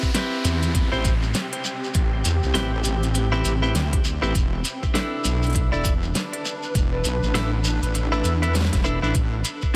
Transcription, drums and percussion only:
0.02 kick, shekere
0.14 snare, closed hi-hat, shekere
0.45 closed hi-hat, shekere
0.63 closed hi-hat, shekere
0.75 kick, closed hi-hat, shekere
0.93 shekere
1.05 kick, closed hi-hat, shekere
1.23 snare, shekere
1.34 snare, closed hi-hat, shekere
1.53 closed hi-hat
1.64 snare, shekere
1.84 shekere
1.94 kick, closed hi-hat, shekere
2.25 closed hi-hat, shekere
2.43 shekere
2.55 snare, closed hi-hat, shekere
2.84 closed hi-hat, shekere
3.03 closed hi-hat, shekere
3.14 closed hi-hat, shekere
3.32 shekere
3.45 closed hi-hat, shekere
3.63 shekere
3.75 snare, closed hi-hat, shekere
3.93 kick, closed hi-hat
4.04 snare, shekere
4.23 shekere
4.35 kick, closed hi-hat, shekere
4.64 closed hi-hat, shekere
4.83 kick, shekere
4.95 snare, closed hi-hat, shekere
5.24 closed hi-hat, shekere
5.43 closed hi-hat, shekere
5.47 closed hi-hat
5.50 closed hi-hat
5.53 kick, closed hi-hat, shekere
5.56 closed hi-hat
5.73 shekere
5.84 kick, closed hi-hat, shekere
6.03 snare, shekere
6.15 snare, closed hi-hat, shekere
6.33 closed hi-hat
6.45 snare, shekere
6.63 shekere
6.75 kick, closed hi-hat, shekere
7.04 closed hi-hat, shekere
7.23 shekere
7.35 snare, closed hi-hat, shekere
7.64 shekere
7.82 closed hi-hat, shekere
7.94 closed hi-hat, shekere
8.13 shekere
8.24 snare, closed hi-hat, shekere
8.42 closed hi-hat, shekere
8.54 snare, closed hi-hat, shekere
8.61 snare
8.65 snare
8.73 kick, snare, closed hi-hat, shekere
8.75 snare
8.81 snare, shekere
8.85 snare
9.04 shekere
9.14 kick, closed hi-hat, shekere
9.44 closed hi-hat, shekere
9.62 kick, shekere

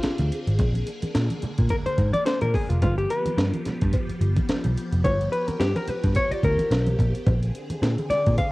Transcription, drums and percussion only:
0.03 snare, closed hi-hat, muted conga
0.18 closed hi-hat, high conga
0.32 closed hi-hat
0.47 closed hi-hat
0.59 kick, closed hi-hat, muted conga, low conga
0.73 closed hi-hat, high conga
0.87 closed hi-hat, muted conga
1.02 closed hi-hat, high conga
1.15 snare, closed hi-hat, muted conga
1.30 closed hi-hat, high conga
1.42 closed hi-hat, low conga
1.58 kick, closed hi-hat
1.69 kick, closed hi-hat, muted conga
1.86 closed hi-hat
1.98 kick, closed hi-hat
2.13 closed hi-hat, high conga
2.26 snare, closed hi-hat
2.41 closed hi-hat, high conga
2.54 kick, open hi-hat, muted conga
2.70 closed hi-hat
2.82 kick, closed hi-hat, cowbell, low conga
2.98 closed hi-hat
3.10 closed hi-hat
3.26 closed hi-hat, high conga
3.38 snare, closed hi-hat, cowbell
3.53 closed hi-hat, high conga
3.65 snare, closed hi-hat, low conga
3.81 kick, closed hi-hat
3.93 kick, closed hi-hat, cowbell
4.09 closed hi-hat
4.21 closed hi-hat
4.36 kick, closed hi-hat, high conga
4.49 snare, closed hi-hat, cowbell, muted conga
4.64 closed hi-hat, high conga
4.77 closed hi-hat
4.92 closed hi-hat
5.05 kick, closed hi-hat, cowbell, muted conga, low conga
5.21 closed hi-hat
5.33 closed hi-hat, muted conga
5.48 closed hi-hat, high conga
5.60 snare, closed hi-hat, cowbell, muted conga
5.76 closed hi-hat, high conga
5.88 closed hi-hat, low conga
6.04 kick, closed hi-hat
6.15 kick, closed hi-hat, cowbell
6.32 closed hi-hat
6.43 kick, closed hi-hat
6.58 closed hi-hat, high conga
6.71 snare, closed hi-hat, cowbell
6.86 closed hi-hat, high conga
6.99 kick, closed hi-hat
7.15 closed hi-hat
7.26 kick, closed hi-hat, cowbell, muted conga, low conga
7.43 closed hi-hat
7.55 closed hi-hat
7.70 closed hi-hat, high conga
7.83 snare, closed hi-hat, cowbell, muted conga
7.98 closed hi-hat, high conga
8.10 snare, closed hi-hat, low conga
8.26 kick, closed hi-hat
8.38 kick, closed hi-hat, cowbell

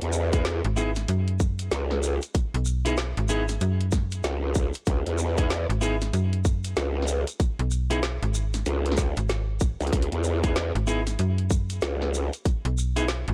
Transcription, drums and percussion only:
0.01 closed hi-hat
0.13 shekere
0.33 kick, closed hi-hat, shekere
0.45 snare, closed hi-hat, shekere
0.64 closed hi-hat
0.77 shekere
0.95 snare, closed hi-hat, shekere
1.08 closed hi-hat, shekere
1.28 closed hi-hat
1.40 kick, shekere
1.59 closed hi-hat, shekere
1.71 snare, closed hi-hat, shekere
1.91 snare
2.03 shekere
2.22 closed hi-hat, shekere
2.35 kick, closed hi-hat, shekere
2.54 closed hi-hat
2.65 shekere
2.86 closed hi-hat, shekere
2.97 snare, closed hi-hat, shekere
3.17 closed hi-hat
3.29 shekere
3.48 snare, closed hi-hat, shekere
3.61 closed hi-hat, shekere
3.81 closed hi-hat
3.92 kick, snare, shekere
4.11 closed hi-hat, shekere
4.24 snare, closed hi-hat, shekere
4.55 kick, shekere
4.73 closed hi-hat, shekere
4.86 kick, closed hi-hat, shekere
5.06 closed hi-hat
5.18 shekere
5.37 kick, closed hi-hat, shekere
5.50 snare, closed hi-hat, shekere
5.70 closed hi-hat
5.82 shekere
6.01 snare, closed hi-hat, shekere
6.13 closed hi-hat, shekere
6.33 closed hi-hat
6.45 kick, shekere
6.64 closed hi-hat, shekere
6.76 snare, closed hi-hat, shekere
7.02 snare
7.07 shekere
7.27 closed hi-hat, shekere
7.40 kick, closed hi-hat, shekere
7.59 closed hi-hat
7.71 shekere
7.91 closed hi-hat, shekere
8.03 snare, closed hi-hat, shekere
8.23 closed hi-hat
8.34 shekere
8.54 snare, closed hi-hat, shekere
8.66 closed hi-hat, shekere
8.86 closed hi-hat
8.92 snare
8.97 kick, snare, shekere
9.17 closed hi-hat, shekere
9.29 snare, closed hi-hat, shekere
9.60 kick, shekere
9.81 closed hi-hat, shekere
9.87 closed hi-hat
9.93 kick, closed hi-hat, shekere
10.02 closed hi-hat
10.12 closed hi-hat
10.24 shekere
10.44 kick, closed hi-hat, shekere
10.56 snare, closed hi-hat, shekere
10.76 closed hi-hat
10.88 shekere
11.07 snare, closed hi-hat, shekere
11.19 closed hi-hat, shekere
11.38 closed hi-hat
11.51 kick, shekere
11.70 closed hi-hat, shekere
11.81 snare, closed hi-hat, shekere
12.02 snare
12.14 shekere
12.33 closed hi-hat, shekere
12.45 kick, closed hi-hat, shekere
12.65 closed hi-hat
12.78 shekere
12.97 closed hi-hat, shekere
13.08 snare, closed hi-hat, shekere
13.28 closed hi-hat

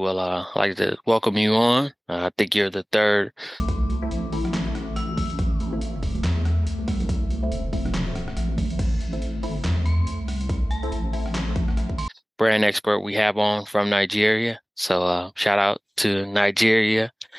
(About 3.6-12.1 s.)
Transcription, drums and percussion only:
3.69 kick, closed hi-hat
3.89 closed hi-hat, high conga
4.11 closed hi-hat
4.32 open hi-hat
4.44 cross-stick, closed hi-hat, muted conga, high conga, low conga
4.54 snare, clap, closed hi-hat
4.65 muted conga
4.75 cross-stick, closed hi-hat
4.96 cross-stick, closed hi-hat
5.09 high conga
5.17 kick, open hi-hat, low conga
5.30 closed hi-hat, muted conga
5.39 kick, closed hi-hat
5.60 closed hi-hat, high conga
5.81 closed hi-hat
6.03 kick, open hi-hat
6.15 closed hi-hat, muted conga, high conga, low conga
6.24 snare, clap, closed hi-hat
6.45 cross-stick, closed hi-hat, muted conga
6.67 closed hi-hat
6.79 high conga
6.88 kick, cross-stick, open hi-hat
7.00 closed hi-hat, low conga
7.09 kick, closed hi-hat
7.30 closed hi-hat, high conga
7.52 closed hi-hat
7.73 kick, open hi-hat
7.85 cross-stick, closed hi-hat, muted conga, high conga, low conga
7.94 snare, clap, closed hi-hat
8.07 muted conga
8.15 cross-stick, closed hi-hat, muted conga
8.28 cross-stick
8.37 cross-stick, closed hi-hat
8.49 high conga
8.58 kick, open hi-hat, low conga
8.70 closed hi-hat, muted conga
8.79 kick, closed hi-hat, crash
9.01 closed hi-hat
9.13 closed hi-hat
9.22 closed hi-hat
9.43 open hi-hat
9.64 snare, clap, closed hi-hat
9.86 closed hi-hat
10.07 closed hi-hat
10.28 cross-stick, open hi-hat
10.41 closed hi-hat
10.49 kick, closed hi-hat
10.71 closed hi-hat
10.83 closed hi-hat
10.92 closed hi-hat
11.13 open hi-hat
11.26 cross-stick
11.35 snare, clap, closed hi-hat
11.56 kick, closed hi-hat
11.68 cross-stick
11.77 cross-stick, closed hi-hat
11.89 kick
11.98 open hi-hat

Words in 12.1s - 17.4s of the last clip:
brand expert we have on from Nigeria. So, uh, shout out to Nigeria.